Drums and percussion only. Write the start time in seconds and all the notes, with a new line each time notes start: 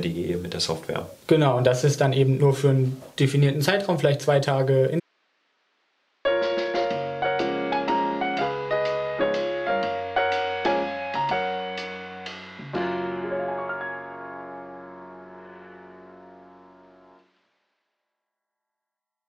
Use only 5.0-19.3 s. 6.41 snare
6.57 snare
6.74 snare
6.90 ride
7.39 hi-hat pedal, ride
7.72 ride
7.88 ride
8.37 ride
8.85 hi-hat pedal, ride
9.34 hi-hat pedal, ride
9.83 ride
10.32 hi-hat pedal, ride
10.65 ride
11.14 ride
11.29 ride
11.77 hi-hat pedal, ride
12.26 ride
12.74 kick, crash
13.07 cymbal swell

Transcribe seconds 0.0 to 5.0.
DGE, mit der Software. Genau, und das ist dann eben nur für einen definierten Zeitraum, vielleicht zwei Tage in